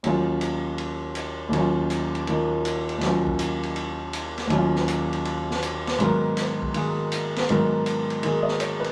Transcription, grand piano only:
X:1
M:4/4
L:1/8
Q:"Swing" 1/4=161
K:Ebm
V:1 name="Grand piano"
z8 | z8 | z8 | z8 |
z8 | z4 z e d c |]
V:2 name="Grand piano" clef=bass
[E,,E,G,DF]8 | [E,,E,G,DF]4 [E,F,B,E]4 | [E,,E,G,DF]8 | [E,,E,G,DF]8 |
[A,,E,G,CB]4 [E,B,A]4 | [A,,E,G,CB]4 [E,B,A]4 |]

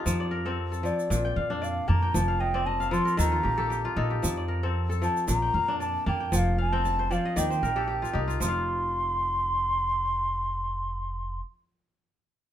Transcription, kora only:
X:1
M:4/4
L:1/16
Q:"Swing 16ths" 1/4=115
K:Fmix
V:1 name="Kora"
F d B A2 A3 z g f2 d2 a g- | g f e d e f A B A F G A G F A G- | G d B A2 A3 z g f2 d2 a g- | g z f g a c d e d c B A G F G F- |
F z12 z3 | z16 |]
V:2 name="Kora"
F,2 z C2 z F,2 B,,2 z D2 z B,2 | F,2 z C2 z F,2 E,2 z G2 z E2 | F,2 z C2 z F,2 B,,2 z D2 z B,2 | F,2 z C2 z F,2 E,2 z G2 z E2 |
[F,Ff]16- | [F,Ff]16 |]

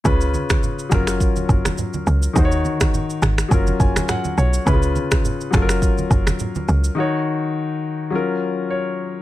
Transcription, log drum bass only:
X:1
M:4/4
L:1/16
Q:"Swing 16ths" 1/4=104
K:F#
V:1 name="Log drum bass" clef=bass
C,,3 z3 F,,,4 F,,,2 z2 C,,2 | D,,3 z3 G,,,2 F,,,2 F,,,2 z2 B,,,2 | C,,3 z3 F,,,4 F,,,2 z2 C,,2 | z16 |]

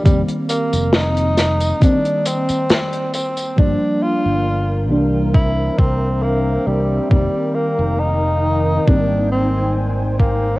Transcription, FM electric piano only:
X:1
M:4/4
L:1/8
Q:"Swing 16ths" 1/4=68
K:Fdor
V:1 name="FM electric piano" clef=bass
[E,G,B,C]4 [E,G,B,C]4 | [F,G,B,D]3 [=E,G,B,D]4- [E,G,B,D] | [E,G,B,C]4 [E,G,B,C]4 |]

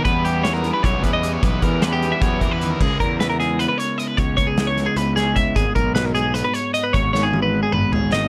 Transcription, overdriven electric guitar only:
X:1
M:7/8
L:1/8
Q:1/4=152
K:C#dor
V:1 name="Overdriven electric guitar"
[E,=G,B,E] [G,B,E] [E,G,B,E] [E,G,B,E] [E,G,B,E] [E,G,B,E] [E,G,B,E] | [E,=G,B,E] [G,B,E] [E,G,B,E] [E,G,B,E] [E,G,B,E] [E,G,B,E] [E,G,B,E] | z6 z | z6 z |
z6 z | z6 z |]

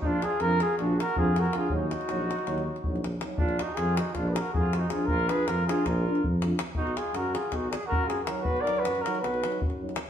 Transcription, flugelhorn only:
X:1
M:9/8
L:1/16
Q:3/8=107
K:Bbphr
V:1 name="Flugelhorn"
F2 A2 B2 A2 G2 B2 A2 B2 A2 | G12- G2 z4 | F2 G2 A2 G2 F3/2 c/2 B2 A2 G2 A2 | B2 c2 B2 A2 B4- B/2 z4 z3/2 |
^F2 A2 B2 A2 F3/2 =d/2 z2 B2 A2 B2 | =B2 =d2 B2 _B2 =B4- B/2 z4 z3/2 |]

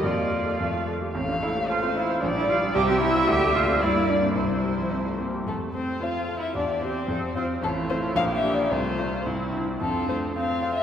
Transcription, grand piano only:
X:1
M:2/4
L:1/16
Q:1/4=111
K:Fmix
V:1 name="Grand piano"
F,, F B A F,, F A G | [K:F] A,,, F A G A C F c | B,,, D G F C,, C G F | D,, A, D C G,, B, D C |
C,, C G, F, C G, C G | F,,2 A,2 C2 A2 | E,,2 [CG]2 F,,2 [CF]2 | A,,,2 [CF]2 B,,,2 [DG]2 |
C,,2 [CF]2 C,,2 [CE]2 | F,,2 A,2 C2 F2 |]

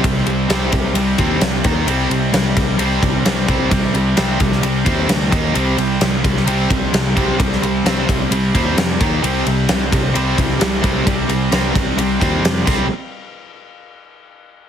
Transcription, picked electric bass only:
X:1
M:4/4
L:1/8
Q:1/4=131
K:Cm
V:1 name="Picked electric bass" clef=bass
C,, C,, C,, C,, C,, E,, C,, E,, | C,, C,, C,, C,, C,, C,, C,, C,, | C,, C,, C,, C,, C,, E,, D,, E,, | C,, C,, C,, C,, C,, C,, C,, C,, |
C,, C,, C,, C,, C,, E,, F,, E,, | C,, C,, C,, C,, C,, C,, C,, C,, | C,, C,, C,, C,, C,, E,, F,, C,, | z8 |]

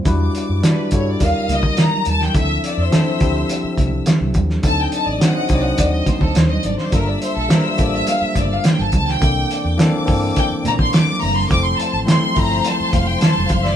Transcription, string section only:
X:1
M:4/4
L:1/16
Q:1/4=105
K:Dm
V:1 name="String section"
[dd']6 z2 [_e_e']6 z2 | [ee']12- [ee']2 z2 | [_e_e']12- [ee']3/2 z/2 [Aa]/2 [Bb]/2 [cc']/2 [dd']/2 | [ee']12- [ee']2 z2 |
[dd']12- [dd']/2 z/2 [Dd]/2 [Ee]/2 [Ff]/2 [Gg]/2 [Aa]/2 [Bb]/2 | [cc']16 |]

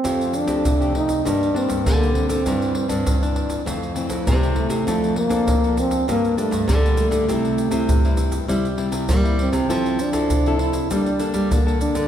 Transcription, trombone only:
X:1
M:4/4
L:1/8
Q:1/4=100
K:F
V:1 name="Trombone"
C D2 _E D C B, C- | C3 z3 G, A,- | A, B,2 C B, A, G, A,- | A,3 z3 B, C- |
C D2 E D z B, D |]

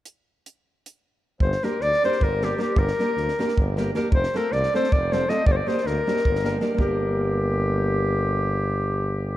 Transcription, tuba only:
X:1
M:7/8
L:1/8
Q:1/4=156
K:Gm
V:1 name="Tuba" clef=bass
z6 z | G,,, z D,, z G,,,3 | G,,, z D,, z G,,,3 | F,,, z C,, z F,,,3 |
G,,, z D,, z G,,,3 | G,,,6- G,,,- | G,,,6- G,,, |]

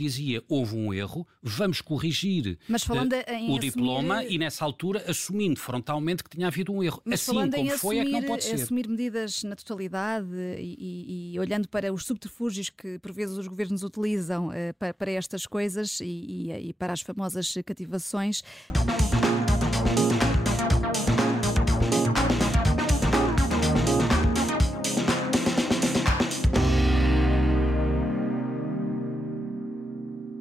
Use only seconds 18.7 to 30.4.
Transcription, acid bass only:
X:1
M:4/4
L:1/16
Q:"Swing 16ths" 1/4=123
K:Cphr
V:1 name="Acid bass" clef=bass
B,, B, A, B,, D B, A, E, B,,2 A, B,, D z A, B, | B,, B, A, B,, D B, A, E, B,,2 A, B,, D z A, B, | E, E D E, G E D A, E,2 D E, G z D E | z16 |
C,2 z12 z2 | z16 |]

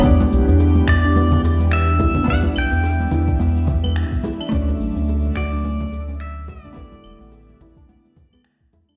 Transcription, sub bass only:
X:1
M:4/4
L:1/16
Q:"Swing 16ths" 1/4=107
K:Edor
V:1 name="Sub bass" clef=bass
E,, z B,,, E,,3 E,,4 E,,4- E,, z | E,, z B,,, E,,3 E,, z E,,4- E,, z3 | D,, z A,,, D,,3 D,,4 D,,4- D,, z | A,,, z E,,, A,,,3 A,,, z6 z E,, z |]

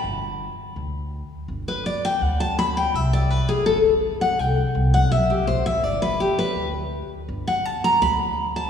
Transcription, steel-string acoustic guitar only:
X:1
M:4/4
L:1/8
Q:1/4=166
K:Glyd
V:1 name="Steel-string acoustic guitar"
b4 z4 | z B d g f a b g | e d B ^G A z2 f | g3 f e G =c e |
d B G B2 z3 | z f a _b =b3 a |]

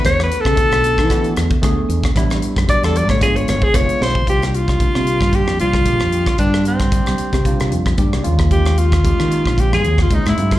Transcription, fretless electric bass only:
X:1
M:4/4
L:1/16
Q:"Swing 16ths" 1/4=113
K:E
V:1 name="Fretless electric bass" clef=bass
E,,2 z C, z B,,,2 E,3 E,, z =D,, z E,, z | A,,,2 z F,, z E,,2 A,, =G,,,2 G,,, z =F,,, z B,,, z | [K:Cm] C,,4- C,, C,2 G,,2 F,, C,,2 B,,, F,,2 z | G,,4- G,, C,, z C,2 C, F,,2 G,, C,, E,,2- |
E,,4- E,, E,2 B,,,2 G,, E,,2 _D,, A,, G,,2 |]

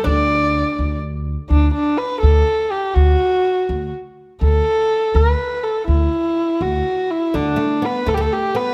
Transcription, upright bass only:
X:1
M:6/8
L:1/8
Q:3/8=82
K:none
V:1 name="Upright bass" clef=bass
D,,3 D,,3 | D,, z2 D,, z2 | D,, z2 D,, z2 | D,, z2 D,, z2 |
D,, z2 D,, z2 | D,, z2 D,, z2 |]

